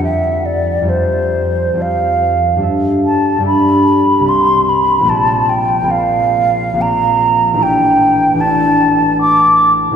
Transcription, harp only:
0.00 0.80 F2 soft
0.00 0.82 G3 soft
0.00 0.84 F4 soft
0.00 0.86 A4 soft
0.00 0.87 C5 soft
0.82 1.72 F2 soft
0.82 1.74 G3 soft
0.82 1.76 F4 soft
0.87 1.78 A4 soft
0.87 1.80 C5 soft
1.74 2.64 F2 soft
1.74 2.56 G3 soft
1.74 2.65 F4 soft
1.79 2.60 A4 soft
1.79 2.67 C5 soft
2.56 3.37 G2 soft
2.56 3.39 G3 soft
2.56 3.40 D4 soft
2.61 3.42 A4 soft
2.61 3.44 E5 soft
3.38 4.27 G2 medium
3.38 4.20 G3 soft
3.38 4.29 D4 soft
3.43 4.29 A4 soft
3.43 4.26 E5 soft
4.20 5.08 C2 soft
4.20 5.09 G3 soft
4.20 5.03 C4 soft
4.25 5.11 B4 soft
4.25 5.12 E5 soft
5.00 5.81 A#1 medium
5.00 5.83 A#3 soft
5.00 5.85 C4 soft
5.06 5.86 A#4 soft
5.06 5.88 D5 soft
5.83 6.72 A#1 medium
5.83 6.75 A#3 soft
5.83 6.76 C4 soft
5.88 6.78 A#4 soft
5.88 6.80 D5 soft
6.73 7.61 A#1 soft
6.73 7.62 A#3 soft
6.78 7.63 C4 soft
6.78 7.63 A#4 soft
6.78 7.59 D5 soft
7.53 8.33 A1 medium
7.53 8.34 D4 soft
7.53 8.37 E4 soft
7.59 8.38 B4 soft
7.59 8.40 D5 soft
8.34 9.90 A1 medium
8.34 9.95 D4 soft
8.34 9.92 E4 soft
8.39 9.95 B4 soft
8.39 9.95 D5 soft
9.91 9.95 A1 medium

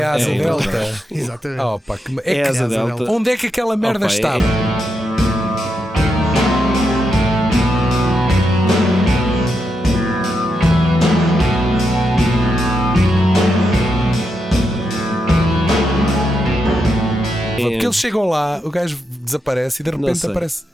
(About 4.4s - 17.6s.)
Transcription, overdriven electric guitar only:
4.40 4.78 A2 loud
5.96 6.34 D#3 loud
6.35 7.11 C3 medium
7.12 7.50 A2 medium
7.51 8.28 B2 loud
8.29 9.06 F#3 medium
9.07 9.45 B2 loud
10.62 11.39 E3 loud
11.40 12.16 B2 loud
12.18 12.94 B2 loud
12.96 13.72 F#3 loud
13.73 14.11 B2 loud
15.29 15.66 E3 loud
15.68 16.44 C#3 loud
16.45 16.83 B2 medium
16.85 17.58 A2 medium
17.24 17.58 E4 medium

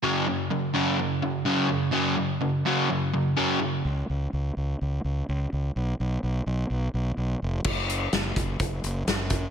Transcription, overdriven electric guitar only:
0.03 0.25 F#2 medium
0.03 0.26 C#3 medium
0.03 0.26 F#3 medium
0.28 0.49 F#2 soft
0.28 0.49 C#3 medium
0.51 0.72 F#2 soft
0.51 0.72 C#3 medium
0.74 0.97 F#2 medium
0.74 0.97 C#3 medium
0.74 0.97 F#3 medium
0.98 1.20 F#2 soft
0.98 1.20 C#3 medium
1.22 1.44 F#2 soft
1.22 1.44 C#3 medium
1.45 1.68 F#2 medium
1.45 1.68 C#3 medium
1.45 1.68 F#3 medium
1.69 1.91 F#2 medium
1.69 1.91 C#3 medium
1.92 2.15 F#2 medium
1.92 2.16 C#3 medium
1.92 2.16 F#3 medium
2.17 2.39 F#2 soft
2.17 2.39 C#3 medium
2.42 2.63 F#2 medium
2.42 2.63 C#3 medium
2.66 2.88 F#2 medium
2.66 2.88 C#3 medium
2.66 2.88 F#3 medium
2.89 3.11 F#2 medium
2.89 3.11 C#3 medium
3.14 3.35 F#2 medium
3.14 3.35 C#3 medium
3.37 3.58 F#2 medium
3.37 3.59 C#3 medium
3.37 3.59 F#3 medium
3.59 3.81 F#2 medium
3.59 3.81 C#3 medium

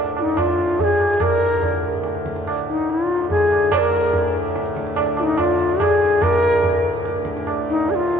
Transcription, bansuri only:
0.19 0.40 D#4 medium
0.19 0.23 F4 medium
0.38 0.82 F4 medium
0.80 1.23 G#4 medium
0.80 0.85 A4 medium
1.22 1.84 A#4 medium
2.70 2.92 D#4 medium
2.91 3.30 F4 medium
3.31 3.75 G#4 medium
3.73 3.79 C#5 medium
3.78 4.35 A#4 loud
5.19 5.24 F4 medium
5.23 5.40 D#4 medium
5.39 5.82 F4 medium
5.81 6.24 G#4 medium
6.23 6.84 A#4 loud
7.70 7.92 D#4 medium
7.90 7.96 G#4 medium
7.95 8.20 F4 medium

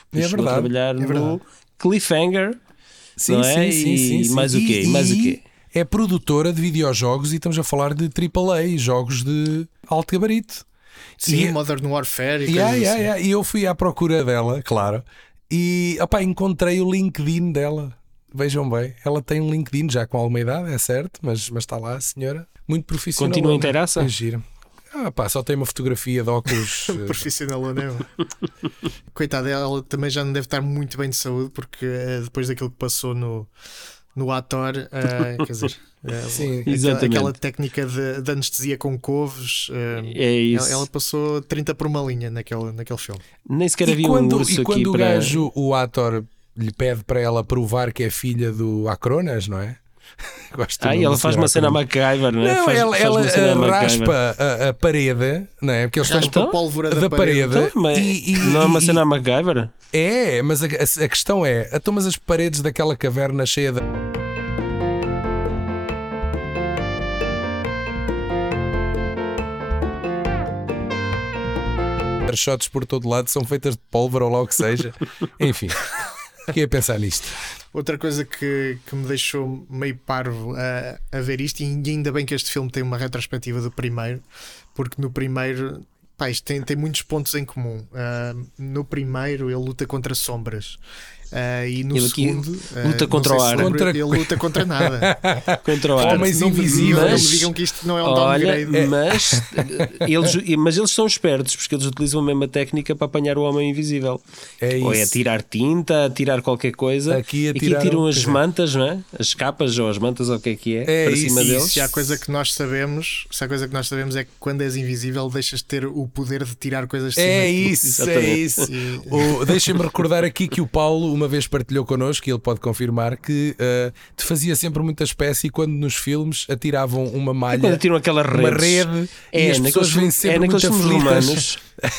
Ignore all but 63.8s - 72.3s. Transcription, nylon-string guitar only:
63.80 63.93 D3 medium
63.80 63.93 F3 medium
63.80 63.94 A#3 medium
63.80 63.93 D4 medium
63.80 63.92 G4 medium
63.93 64.14 A#3 soft
63.93 64.14 G4 soft
64.15 muted nylon-string guitar stroke medium
64.58 64.80 D3 medium
64.58 64.80 A#3 medium
64.58 64.80 C4 medium
64.58 64.80 F4 medium
64.81 65.03 A#3 soft
64.81 65.02 C4 soft
64.81 65.02 F4 soft
65.03 65.24 C3 medium
65.03 65.24 F3 medium
65.03 65.24 A3 medium
65.03 65.24 C4 medium
65.03 65.24 F4 medium
65.26 65.47 A3 soft
65.26 65.47 C4 soft
65.26 65.46 F4 soft
65.47 65.67 C3 medium
65.47 65.68 F3 medium
65.47 65.68 A3 medium
65.47 65.68 C4 medium
65.47 65.67 F4 medium
65.68 65.89 A3 soft
65.68 65.90 C4 soft
65.68 65.89 F4 soft
65.90 muted nylon-string guitar stroke medium
66.33 66.54 D3 medium
66.33 66.55 A3 medium
66.33 66.55 C4 medium
66.33 66.55 F#4 medium
66.56 66.77 A3 soft
66.56 66.77 C4 soft
66.56 66.76 F#4 soft
66.77 66.98 D3 medium
66.77 66.98 F3 medium
66.77 66.98 A#3 medium
66.77 66.98 D4 medium
66.77 66.99 G4 medium
67.00 67.20 A#3 soft
67.00 67.21 D4 soft
67.00 67.20 G4 medium
67.20 67.41 D3 medium
67.20 67.41 F3 medium
67.20 67.42 A#3 medium
67.20 67.42 D4 medium
67.20 67.41 G4 medium
67.43 67.64 D4 soft
67.43 67.63 G4 soft
67.65 muted nylon-string guitar stroke medium
68.07 68.28 D3 medium
68.07 68.29 A#3 medium
68.07 68.29 C4 medium
68.07 68.29 F4 medium
68.30 68.51 A#3 soft
68.30 68.51 C4 soft
68.30 68.50 F4 soft
68.51 68.72 C3 medium
68.51 68.72 F3 medium
68.51 68.72 A3 medium
68.51 68.72 C4 medium
68.51 68.72 F4 medium
68.73 68.94 A3 soft
68.73 68.94 F4 soft
68.95 69.15 C3 medium
68.95 69.16 F3 medium
68.95 69.16 A3 medium
68.95 69.16 C4 medium
68.95 69.15 F4 medium
69.17 69.37 A3 soft
69.17 69.37 C4 soft
69.17 69.37 F4 medium
69.37 muted nylon-string guitar stroke medium
69.81 70.02 D3 medium
69.81 70.03 A3 medium
69.81 70.03 C4 medium
69.81 70.02 F#4 medium
70.03 70.25 A3 soft
70.03 70.25 C4 soft
70.03 70.24 F#4 soft
70.25 70.46 D3 medium
70.25 70.46 F3 medium
70.25 70.46 A#3 medium
70.25 70.47 D4 medium
70.25 70.45 G4 medium
70.46 70.68 A#3 soft
70.46 70.68 D4 soft
70.46 70.68 G4 medium
70.67 70.89 D3 medium
70.67 70.89 F3 medium
70.67 70.90 A#3 medium
70.67 70.90 D4 medium
70.67 70.89 G4 medium
70.90 71.11 A#3 soft
70.90 71.12 D4 soft
70.90 71.11 G4 soft
71.13 muted nylon-string guitar stroke medium
71.54 71.76 D3 medium
71.54 71.76 A#3 medium
71.54 71.77 C4 medium
71.54 71.76 F4 medium
71.77 71.98 A#3 soft
71.77 71.98 C4 soft
71.77 71.98 F4 soft
71.98 72.19 C3 medium
71.98 72.20 F3 medium
71.98 72.20 A3 medium
71.98 72.19 C4 medium
71.98 72.18 F4 medium
72.20 72.28 A3 soft
72.20 72.28 C4 soft
72.20 72.28 F4 medium

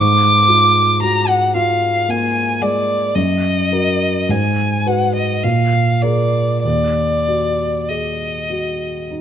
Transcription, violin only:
0.00 1.02 D6 medium
1.03 1.30 A#5 medium
1.28 1.55 F#5 medium
1.56 2.11 F5 medium
2.10 2.63 G#5 medium
2.62 3.16 D5 medium
3.15 4.32 D#5 medium
4.30 4.88 G#5 medium
4.87 5.15 F#5 medium
5.15 5.45 D#5 medium
5.43 6.03 F5 medium
6.02 6.63 D5 medium
6.64 7.90 D5 medium
7.88 9.10 D#5 soft

